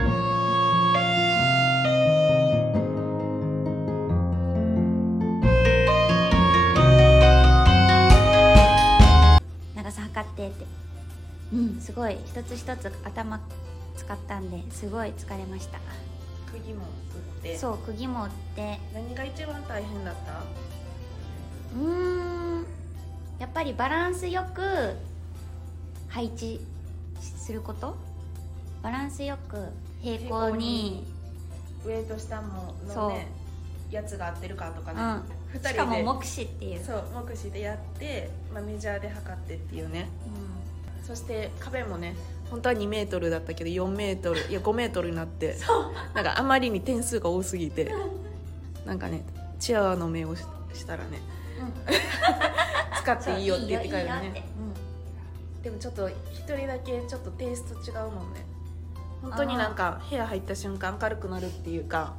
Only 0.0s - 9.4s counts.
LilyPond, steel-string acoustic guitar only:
\new Staff \with { instrumentName = "Steel-string acoustic guitar" } { \time 3/4 \key bes \minor \tempo 4 = 134 << { <f bes des' f'>8 des'8 bes4 des'8 f'8 | r8 ees'8 c'2 | <ees c' ees' aes'>8 ees'8 c'4 ees'8 aes'8 | r8 c'8 a4. a'8 |
des'8 bes4 des'8 bes8 f'8 | <ees c' ees' ges'>8 c'4 ees'8 c'8 ges'8 | r2. | } \\ { bes,4. f4. | c4. ees8 c8 bes,8 | aes,4. ees4. | f,4. f4. |
bes,4. f4. | c4. ees4.~ | ees2. | } >> }